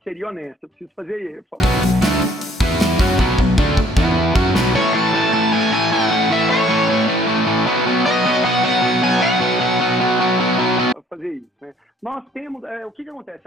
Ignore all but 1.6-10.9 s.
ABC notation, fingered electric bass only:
X:1
M:4/4
L:1/8
Q:1/4=154
K:Alyd
V:1 name="Fingered electric bass" clef=bass
B,,, B,,, =D,, z2 E,,2 F,, | B,,, B,,, =D,, z E,,2 F,, B,,, | z8 | z8 |
z8 | z8 |]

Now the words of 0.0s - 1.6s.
seria honesto. Eu preciso fazer,